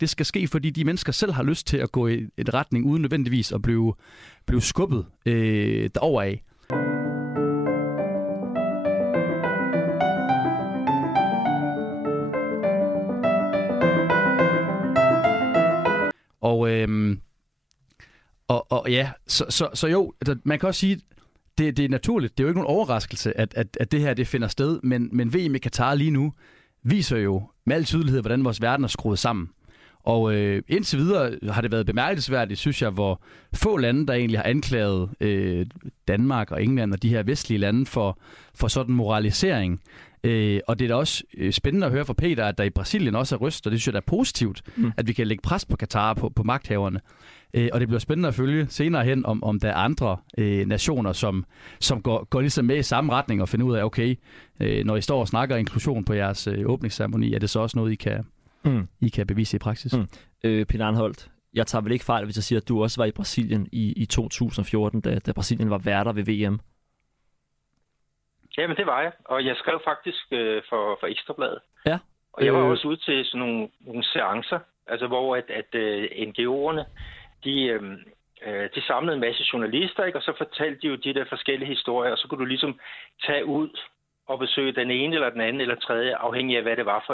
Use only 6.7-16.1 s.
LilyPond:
<<
  \new Staff \with { instrumentName = "Grand piano" } { \time 2/4 \key g \major \tempo 4 = 102 << { b'4 a'8 c''8 | d''4 e''8 d''8 | c''8 b'8 d''8 fis''8 | g''4 a''8 g''8 |
fis''4 a'8 c''8 | d''4 e''8 d''8 | c''8 b'8 c''8 r8 | \key a \minor e''8 f''8 e''8 b'8 | } \\ { <b d'>4 <a d'>4 | r2 | r2 | r2 |
r2 | r2 | r2 | r2 | } >> }
  \new Staff \with { instrumentName = "Grand piano" } { \time 2/4 \key g \major d8 d8 d8 d8 | g16 d'16 g16 b16 g16 d'16 g16 b16 | e16 e'16 g16 c'16 e16 e'16 g16 c'16 | c16 e'16 g16 c'16 cis16 e'16 g16 ais16 |
d16 d'16 a16 d'16 d16 a16 d'16 a16 | g16 d'16 g16 b16 g16 d'16 g16 b16 | e16 e'16 g16 c'16 e16 e'16 g16 c'16 | \key a \minor c16 e'16 a16 c'16 e16 f'16 gis16 d'16 | }
>>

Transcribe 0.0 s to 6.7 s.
Det skal ske, fordi de mennesker selv har lyst til at gå i en retning, uden nødvendigvis at blive, blive skubbet øh, derover af.